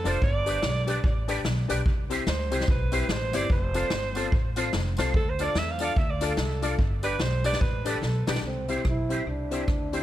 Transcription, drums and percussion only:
0.05 closed hi-hat loud
0.05 tambourine medium
0.22 kick loud
0.46 closed hi-hat medium
0.46 tambourine medium
0.62 snare loud
0.87 closed hi-hat medium
0.87 tambourine medium
1.04 kick loud
1.28 closed hi-hat loud
1.28 tambourine medium
1.45 snare loud
1.70 closed hi-hat loud
1.70 tambourine medium
1.86 kick loud
2.10 closed hi-hat loud
2.10 tambourine medium
2.27 snare loud
2.52 closed hi-hat medium
2.52 tambourine medium
2.61 snare medium
2.68 kick loud
2.92 closed hi-hat loud
2.92 tambourine medium
3.09 snare loud
3.33 closed hi-hat loud
3.33 tambourine medium
3.50 kick loud
3.74 closed hi-hat medium
3.74 tambourine medium
3.90 snare loud
4.15 closed hi-hat medium
4.15 tambourine medium
4.32 kick loud
4.56 closed hi-hat loud
4.56 tambourine medium
4.73 snare loud
4.97 snare medium
4.97 closed hi-hat loud
4.97 tambourine medium
5.14 kick loud
5.39 closed hi-hat loud
5.39 tambourine medium
5.55 snare loud
5.79 closed hi-hat loud
5.79 tambourine medium
5.96 kick loud
6.21 closed hi-hat loud
6.21 tambourine medium
6.37 snare loud
6.62 closed hi-hat loud
6.62 tambourine medium
6.79 kick loud
7.03 closed hi-hat loud
7.03 tambourine medium
7.20 snare loud
7.44 closed hi-hat medium
7.44 tambourine medium
7.53 snare medium
7.61 kick loud
7.86 closed hi-hat loud
7.86 tambourine loud
8.02 snare medium
8.27 snare loud
8.27 tambourine medium
8.35 snare loud
8.68 closed hi-hat medium
8.85 kick loud
8.85 cross-stick loud
9.10 closed hi-hat medium
9.51 closed hi-hat loud
9.68 kick loud
9.68 cross-stick loud
9.93 closed hi-hat medium

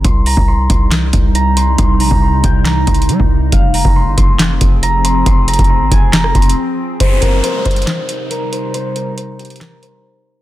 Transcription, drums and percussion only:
0.05 kick loud
0.05 closed hi-hat medium
0.26 open hi-hat medium
0.37 kick loud
0.70 kick loud
0.70 closed hi-hat medium
0.91 snare loud
0.91 clap medium
0.91 closed hi-hat medium
1.13 kick loud
1.13 closed hi-hat medium
1.35 closed hi-hat medium
1.57 closed hi-hat medium
1.78 kick loud
1.78 closed hi-hat medium
2.00 open hi-hat medium
2.11 kick loud
2.44 kick loud
2.44 closed hi-hat medium
2.65 snare loud
2.65 clap medium
2.65 closed hi-hat medium
2.87 kick loud
2.87 closed hi-hat medium
2.94 closed hi-hat medium
3.02 closed hi-hat medium
3.09 closed hi-hat medium
3.20 kick loud
3.52 kick loud
3.52 closed hi-hat medium
3.74 open hi-hat medium
3.85 kick loud
4.18 kick loud
4.18 closed hi-hat medium
4.39 snare loud
4.39 clap loud
4.39 closed hi-hat medium
4.61 kick loud
4.61 closed hi-hat medium
4.83 closed hi-hat medium
5.05 closed hi-hat medium
5.26 kick loud
5.26 closed hi-hat medium
5.48 closed hi-hat medium
5.48 open hi-hat medium
5.54 closed hi-hat medium
5.59 kick loud
5.59 closed hi-hat soft
5.64 closed hi-hat soft
5.92 kick loud
5.92 closed hi-hat medium
6.13 snare loud
6.13 clap medium
6.13 closed hi-hat medium
6.24 cross-stick loud
6.35 kick loud
6.35 closed hi-hat soft
6.42 closed hi-hat medium
6.49 closed hi-hat medium
7.00 kick loud
7.00 closed hi-hat medium
7.22 kick medium
7.22 closed hi-hat medium
7.44 closed hi-hat medium
7.65 kick loud
7.65 closed hi-hat soft
7.71 closed hi-hat medium
7.76 closed hi-hat medium
7.82 closed hi-hat medium
7.87 snare loud
7.87 clap medium
7.87 closed hi-hat medium
8.09 closed hi-hat medium
8.31 closed hi-hat medium
8.53 closed hi-hat medium
8.74 closed hi-hat medium
8.96 closed hi-hat medium
9.18 closed hi-hat medium
9.39 closed hi-hat soft
9.45 closed hi-hat medium
9.50 closed hi-hat medium
9.56 closed hi-hat medium
9.61 snare loud
9.61 clap medium
9.83 closed hi-hat medium

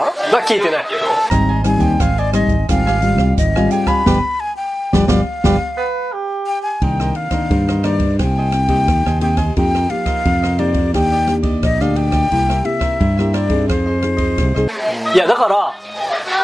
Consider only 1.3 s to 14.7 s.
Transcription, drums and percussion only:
1.31 kick medium
1.31 cross-stick medium
1.31 closed hi-hat medium
1.64 cross-stick medium
1.64 closed hi-hat soft
1.80 kick medium
1.80 closed hi-hat soft
2.00 kick medium
2.00 cross-stick medium
2.00 closed hi-hat medium
2.18 closed hi-hat soft
2.33 cross-stick medium
2.33 closed hi-hat medium
2.49 kick medium
2.49 closed hi-hat soft
2.69 kick medium
2.69 cross-stick medium
2.69 closed hi-hat medium
2.87 cross-stick medium
3.02 closed hi-hat soft
3.18 kick medium
3.18 cross-stick medium
3.38 kick medium
3.38 closed hi-hat medium
3.56 cross-stick medium
3.71 closed hi-hat medium
3.86 kick medium
3.86 cross-stick medium
4.06 kick medium
4.06 snare medium
4.93 kick medium
4.93 snare medium
5.08 kick medium
5.08 snare medium
5.44 kick medium
5.44 snare medium
6.82 kick medium
6.82 ride soft
7.00 cross-stick medium
7.15 ride soft
7.31 kick medium
7.31 cross-stick medium
7.31 ride soft
7.50 kick medium
7.50 ride soft
7.69 cross-stick medium
7.84 cross-stick medium
7.84 ride soft
8.00 kick medium
8.00 ride soft
8.19 kick medium
8.19 cross-stick medium
8.19 ride soft
8.52 cross-stick medium
8.52 ride soft
8.68 kick medium
8.68 ride soft
8.88 kick medium
8.88 cross-stick medium
8.88 ride soft
9.06 cross-stick medium
9.21 ride medium
9.37 kick medium
9.37 cross-stick soft
9.37 ride soft
9.57 kick medium
9.57 ride soft
9.75 cross-stick medium
9.90 ride soft
10.06 kick medium
10.06 cross-stick medium
10.06 ride soft
10.25 kick medium
10.25 ride soft
10.43 cross-stick medium
10.59 ride soft
10.74 kick medium
10.74 ride soft
10.94 kick medium
10.94 cross-stick medium
10.94 ride soft
11.27 cross-stick soft
11.27 ride soft
11.43 kick medium
11.43 ride soft
11.63 kick medium
11.63 cross-stick medium
11.63 ride soft
11.81 cross-stick medium
11.96 ride soft
12.12 kick medium
12.12 cross-stick medium
12.12 ride soft
12.32 kick medium
12.32 ride soft
12.50 cross-stick medium
12.65 ride soft
12.81 kick medium
12.81 cross-stick medium
12.81 ride soft
13.01 kick medium
13.01 ride soft
13.19 cross-stick medium
13.34 cross-stick medium
13.34 ride soft
13.50 kick medium
13.50 ride soft
13.69 kick medium
13.69 cross-stick medium
13.69 ride soft
14.02 cross-stick medium
14.02 ride soft
14.18 kick medium
14.18 ride soft
14.38 kick medium
14.38 cross-stick medium
14.38 ride soft
14.56 cross-stick medium

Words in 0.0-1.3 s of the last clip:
まあ聞いてない。